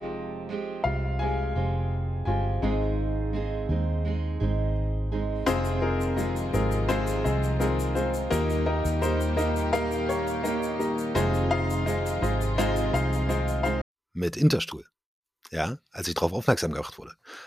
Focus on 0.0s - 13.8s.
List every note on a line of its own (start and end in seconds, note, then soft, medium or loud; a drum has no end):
0.00 0.81 F1 medium
0.00 0.49 F2 medium
0.00 0.49 C3 medium
0.00 0.48 F3 medium
0.00 0.50 G#3 medium
0.00 0.81 G#3 soft
0.00 0.51 C4 medium
0.00 0.81 D#4 medium
0.00 0.81 F4 medium
0.00 0.50 G4 medium
0.00 0.80 G4 medium
0.00 0.88 D#5 medium
0.49 0.85 F3 medium
0.49 0.85 G#3 medium
0.49 0.84 C4 medium
0.49 0.83 G4 medium
0.84 1.52 C2 medium
0.84 1.18 F3 soft
0.84 1.20 G#3 soft
0.84 1.21 C4 soft
0.84 1.18 F4 medium
0.84 1.20 G4 soft
0.84 1.21 F5 medium
1.19 1.56 F3 medium
1.19 1.56 G#3 medium
1.19 2.24 G#3 medium
1.19 1.55 C4 medium
1.19 1.54 G4 medium
1.19 2.24 G#5 medium
1.55 2.23 F1 medium
1.55 2.28 F3 soft
1.55 2.28 G#3 medium
1.55 2.27 C4 medium
1.55 2.25 G4 medium
2.25 2.60 G1 medium
2.25 2.62 F3 medium
2.25 2.61 G#3 soft
2.25 2.62 C4 medium
2.25 4.72 F4 medium
2.25 2.62 G4 medium
2.25 4.71 G#5 medium
2.62 3.65 G#1 medium
2.62 3.34 G#2 medium
2.62 5.47 D#3 medium
2.62 5.43 G#3 medium
2.62 3.33 G#3 medium
2.62 5.43 C4 soft
2.62 3.34 C4 medium
2.62 5.43 D#4 medium
2.62 3.35 D#4 medium
2.62 3.36 G#4 medium
3.33 3.69 G#3 medium
3.33 3.70 C4 medium
3.33 3.69 D#4 medium
3.33 3.68 G#4 medium
3.69 4.36 D#2 medium
3.69 4.04 G#3 soft
3.69 4.04 C4 soft
3.69 4.05 D#4 soft
3.69 4.05 G#4 soft
4.05 4.40 G#3 medium
4.05 4.41 C4 medium
4.05 4.40 D#4 medium
4.05 4.39 G#4 medium
4.40 5.44 G#1 medium
4.40 5.14 G#3 medium
4.40 5.13 C4 soft
4.40 5.12 D#4 medium
4.40 5.11 G#4 medium
5.12 5.47 G#3 medium
5.12 5.47 C4 soft
5.12 5.48 D#4 soft
5.12 5.47 G#4 medium
5.46 6.50 F1 medium
5.46 6.18 F2 loud
5.46 6.50 C3 medium
5.46 8.29 C3 medium
5.46 6.18 C3 loud
5.46 6.17 D#3 medium
5.46 8.28 F3 medium
5.46 8.28 G#3 medium
5.46 6.17 G#3 medium
5.46 5.78 C4 loud
5.46 6.18 C4 loud
5.46 5.78 D#4 loud
5.46 13.82 D#4 medium
5.46 5.78 F4 loud
5.46 8.28 F4 medium
5.46 5.78 G#4 loud
5.46 6.19 G#4 loud
5.46 5.78 C5 loud
5.46 shaker medium
5.65 shaker medium
5.81 6.13 C4 medium
5.81 6.13 D#4 medium
5.81 6.13 F4 medium
5.81 6.13 G#4 medium
5.81 6.13 A#4 loud
6.01 shaker soft
6.17 6.53 D#3 medium
6.17 6.54 G#3 medium
6.17 6.48 C4 medium
6.17 6.53 C4 medium
6.17 6.48 D#4 medium
6.17 6.48 F4 medium
6.17 6.48 G#4 medium
6.17 6.52 G#4 medium
6.17 6.48 D#5 medium
6.17 shaker medium
6.36 shaker medium
6.53 7.21 G#1 medium
6.53 6.88 D#3 soft
6.53 6.89 G#3 soft
6.53 6.85 C4 medium
6.53 6.89 C4 medium
6.53 6.85 D#4 medium
6.53 6.85 F4 medium
6.53 6.89 G#4 medium
6.53 6.85 G#4 medium
6.53 6.85 A#4 loud
6.53 shaker medium
6.72 shaker medium
6.88 7.60 F2 medium
6.88 7.61 C3 loud
6.88 7.59 D#3 loud
6.88 7.60 G#3 medium
6.88 7.20 C4 loud
6.88 7.61 C4 loud
6.88 7.20 D#4 loud
6.88 7.20 F4 loud
6.88 7.20 G#4 loud
6.88 7.61 G#4 loud
6.88 7.20 C5 loud
6.88 shaker medium
7.07 shaker medium
7.24 8.28 C2 medium
7.24 7.56 C4 medium
7.24 7.56 D#4 medium
7.24 7.56 F4 medium
7.24 7.56 G#4 medium
7.24 7.56 D#5 loud
7.24 shaker medium
7.43 shaker soft
7.60 7.96 D#3 medium
7.60 7.96 G#3 medium
7.60 7.91 C4 medium
7.60 7.95 C4 medium
7.60 7.91 D#4 medium
7.60 7.91 F4 medium
7.60 7.91 G#4 medium
7.60 7.94 G#4 medium
7.60 7.91 A#4 medium
7.60 shaker medium
7.79 shaker medium
7.94 8.30 D#3 soft
7.94 8.31 G#3 medium
7.94 8.26 C4 medium
7.94 8.32 C4 medium
7.94 8.26 D#4 medium
7.94 8.26 F4 medium
7.94 8.26 G#4 medium
7.94 8.31 G#4 medium
7.94 8.26 C5 loud
7.94 shaker medium
8.14 shaker medium
8.30 8.81 D#2 medium
8.30 9.34 A#2 medium
8.30 11.13 A#2 medium
8.30 9.01 D#3 medium
8.30 11.13 D#3 medium
8.30 11.13 G3 medium
8.30 8.62 A#3 loud
8.30 9.01 A#3 medium
8.30 8.62 D#4 loud
8.30 9.03 D#4 loud
8.30 8.62 G4 loud
8.30 11.13 G4 medium
8.30 9.03 G4 loud
8.30 8.62 A#4 loud
8.30 8.62 D#5 loud
8.30 shaker medium
8.50 shaker soft
8.66 8.97 A#3 loud
8.66 8.98 D#4 medium
8.66 8.98 G4 medium
8.66 8.98 A#4 loud
8.66 8.98 D#5 loud
8.85 11.12 D#2 loud
8.85 shaker medium
9.01 9.38 D#3 medium
9.01 9.33 A#3 medium
9.01 9.38 A#3 medium
9.01 9.33 D#4 medium
9.01 9.37 D#4 medium
9.01 9.33 G4 medium
9.01 9.36 G4 medium
9.01 9.33 A#4 medium
9.01 9.33 C5 loud
9.01 shaker medium
9.21 shaker medium
9.37 9.68 A#3 loud
9.37 9.73 A#3 soft
9.37 9.68 D#4 medium
9.37 9.73 D#4 medium
9.37 9.68 G4 medium
9.37 9.73 G4 medium
9.37 9.68 A#4 medium
9.37 9.69 D#5 loud
9.37 shaker medium
9.56 shaker medium
9.73 10.44 D#3 medium
9.73 10.04 A#3 loud
9.73 10.44 A#3 loud
9.73 10.04 D#4 loud
9.73 10.46 D#4 loud
9.73 10.04 G4 loud
9.73 10.45 G4 loud
9.73 10.04 A#4 loud
9.73 10.04 F5 loud
9.73 shaker medium
9.91 shaker medium
10.09 10.40 A#3 medium
10.09 10.40 D#4 medium
10.09 10.40 G4 medium
10.09 10.40 A#4 medium
10.09 10.40 C#5 loud
10.09 shaker medium
10.27 shaker soft
10.43 11.16 D#3 medium
10.43 10.75 A#3 medium
10.43 11.16 A#3 medium
10.43 10.75 D#4 medium
10.43 11.16 D#4 medium
10.43 10.75 G4 medium
10.43 11.17 G4 medium
10.43 10.75 A#4 medium
10.43 10.75 D#5 loud
10.43 shaker medium
10.63 shaker medium
10.79 11.11 A#3 medium
10.79 11.11 D#4 medium
10.79 11.11 G4 medium
10.79 11.11 A#4 medium
10.79 11.11 D#5 loud
10.79 shaker medium
10.98 shaker medium
11.15 12.18 F1 loud
11.15 11.87 F2 medium
11.15 12.18 C3 medium
11.15 11.87 C3 loud
11.15 13.82 C3 medium
11.15 11.85 D#3 loud
11.15 13.82 F3 medium
11.15 11.86 G#3 loud
11.15 13.82 G#3 medium
11.15 11.87 C4 loud
11.15 11.46 D#4 loud
11.15 11.46 F4 loud
11.15 13.82 F4 loud
11.15 11.88 F4 loud
11.15 11.46 G#4 loud
11.15 11.46 C5 loud
11.15 11.46 D#5 loud
11.15 shaker medium
11.34 shaker medium
11.51 11.82 D#4 loud
11.51 11.82 F4 loud
11.51 11.82 G#4 medium
11.51 11.82 C5 medium
11.51 11.82 F5 loud
11.70 shaker medium
11.86 12.22 D#3 medium
11.86 12.22 G#3 medium
11.86 12.21 C4 medium
11.86 12.17 D#4 medium
11.86 12.17 F4 medium
11.86 12.20 F4 medium
11.86 12.17 G#4 medium
11.86 12.17 C5 medium
11.86 12.17 D#5 loud
11.86 shaker medium
12.06 shaker medium
12.21 12.90 G#1 medium
12.21 12.57 D#3 medium
12.21 12.57 G#3 medium
12.21 12.58 C4 medium
12.21 12.53 D#4 medium
12.21 12.58 F4 medium
12.21 12.53 F4 medium
12.21 12.53 G#4 medium
12.21 12.53 C5 medium
12.21 12.53 D#5 loud
12.21 shaker medium
12.41 shaker medium
12.57 13.29 F2 loud
12.57 13.29 C3 loud
12.57 13.27 D#3 medium
12.57 13.28 G#3 loud
12.57 13.29 C4 loud
12.57 12.89 D#4 loud
12.57 12.89 F4 loud
12.57 13.29 F4 loud
12.57 12.89 G#4 loud
12.57 12.89 C5 loud
12.57 12.89 D#5 loud
12.57 shaker medium
12.76 shaker medium
12.93 13.82 C2 loud
12.93 13.24 D#4 loud
12.93 13.24 F4 medium
12.93 13.24 G#4 medium
12.93 13.24 C5 medium
12.93 13.25 F5 loud
12.93 shaker medium
13.13 shaker soft
13.28 13.64 D#3 medium
13.28 13.65 G#3 medium
13.28 13.64 C4 medium
13.28 13.60 D#4 loud
13.28 13.60 F4 medium
13.28 13.62 F4 medium
13.28 13.60 G#4 medium
13.28 13.60 C5 medium
13.28 13.60 D#5 loud
13.28 shaker medium
13.48 shaker medium
13.63 13.82 D#3 soft
13.63 13.82 G#3 medium
13.63 13.82 C4 medium
13.63 13.82 D#4 medium
13.63 13.82 F4 medium
13.63 13.82 G#4 medium
13.63 13.82 C5 medium
13.63 13.82 F5 loud
13.63 shaker soft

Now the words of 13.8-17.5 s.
mit Interstuhl, ja, als ich darauf aufmerksam gemacht wurde,